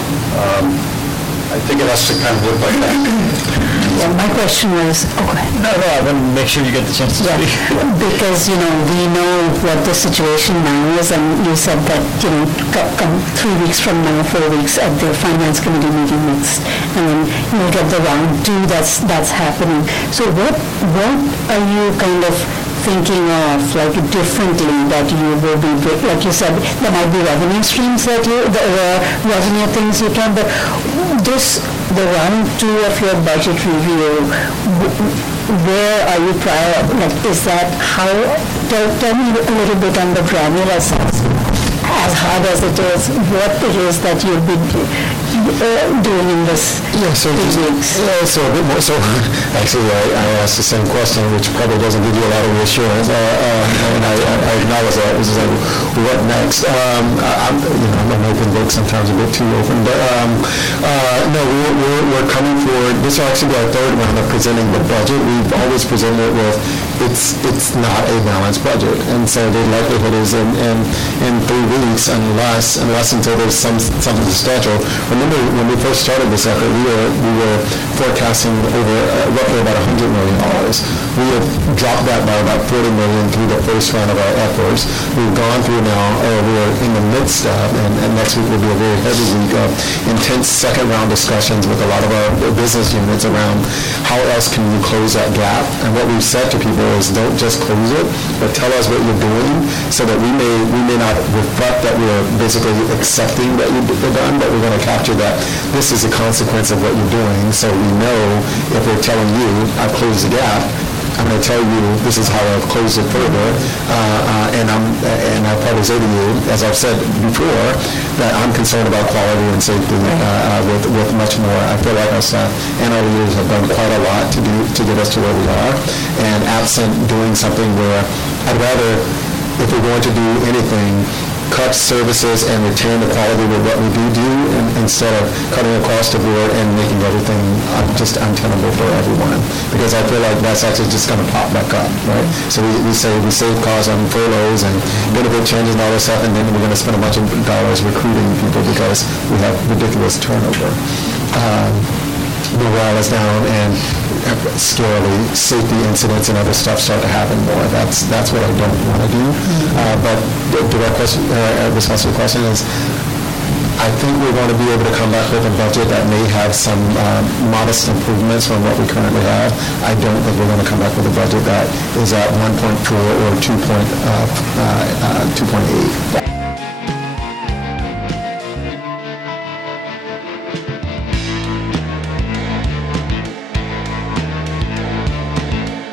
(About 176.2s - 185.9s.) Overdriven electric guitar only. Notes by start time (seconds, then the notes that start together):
Already playing: F3 F4
176.25 C#3
176.56 A#3
176.87 G#4
177.17 F4
177.48 A#3
177.77 F3
178.09 A#3
178.38 F4
178.70 D3
178.99 A3
179.28 E4
179.58 D4
179.89 A3
180.20 F3
180.50 A3
180.82 D4
181.12 A2
181.72 D#3
182.19 A2
182.66 D3
183.11 A2
183.56 A2
184.17 D#3
184.62 A2
185.07 D3
185.51 A2